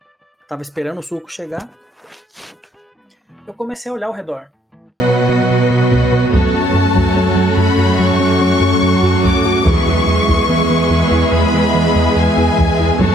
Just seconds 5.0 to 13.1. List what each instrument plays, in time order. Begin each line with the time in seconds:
Already playing: cello section B2, french horn section F#3 B3, ambient pad F#3 B3 B4 F#5, viola section F#3 F#4, violin section B4 D#5
5.08 analog synth bass B3, synth arpeggio sound F#4
5.29 analog synth bass B2, synth arpeggio sound B3
5.50 analog synth bass B2
5.70 analog synth bass B2, synth arpeggio sound B4
5.91 analog synth bass B2, synth arpeggio sound B3, taiko
6.12 analog synth bass B2, synth arpeggio sound B4
6.33 analog synth bass F#2, cello section F#2, synth arpeggio sound F#3, ambient pad F#3 C#4 A4 F#5, french horn section F#3 C#4, viola section A3 F#4, violin section A4 C#5 A5, taiko
6.53 analog synth bass F#2, synth arpeggio sound F#4
6.73 analog synth bass F#2
6.95 analog synth bass F#2, synth arpeggio sound F#3, taiko
7.15 analog synth bass F#3, synth arpeggio sound C#4
7.35 analog synth bass F#3, synth arpeggio sound C#4
7.57 analog synth bass F#2, synth arpeggio sound F#3, violin section B5
7.77 analog synth bass F#2, synth arpeggio sound F#4
7.98 analog synth bass F#2, synth arpeggio sound F#3, violin section C#6
8.19 analog synth bass F#3, synth arpeggio sound C#4
8.39 analog synth bass F#3, synth arpeggio sound C#4
8.60 analog synth bass F#2, synth arpeggio sound F#3
8.82 analog synth bass F#2
9.02 analog synth bass F#2, synth arpeggio sound F#4
9.24 analog synth bass F#2, synth arpeggio sound F#3, violin section D6, taiko
9.44 analog synth bass F#2, synth arpeggio sound F#4
9.65 analog synth bass E2, cello section E2, synth arpeggio sound E3, ambient pad G#3 B3 G#4 E5, french horn section G#3 B3, viola section G#3 G#4, violin section B4 E5 C#6, taiko
9.86 analog synth bass E2, synth arpeggio sound E4
10.07 analog synth bass E2
10.28 analog synth bass E2, synth arpeggio sound E3, taiko
10.48 analog synth bass E3, synth arpeggio sound B3
10.70 analog synth bass E3, synth arpeggio sound B3
10.90 analog synth bass E2, synth arpeggio sound E3
11.11 analog synth bass E2, synth arpeggio sound E4
11.31 analog synth bass E2, synth arpeggio sound E3, violin section B5
11.53 analog synth bass E3, synth arpeggio sound B3
11.74 analog synth bass E3, synth arpeggio sound B3
11.95 analog synth bass E2, synth arpeggio sound E3
12.16 analog synth bass E2, violin section G#5
12.37 analog synth bass E2, synth arpeggio sound E4
12.58 analog synth bass E2, synth arpeggio sound E3, taiko
12.79 analog synth bass E2, synth arpeggio sound E4
12.98 analog synth bass F#2, cello section F#2, synth arpeggio sound F#3, french horn section A3 C#4, viola section A3 F#4, violin section A4 C#5 A5, taiko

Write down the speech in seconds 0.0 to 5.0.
tava esperando o suco chegar. Eu comecei a olhar ao redor.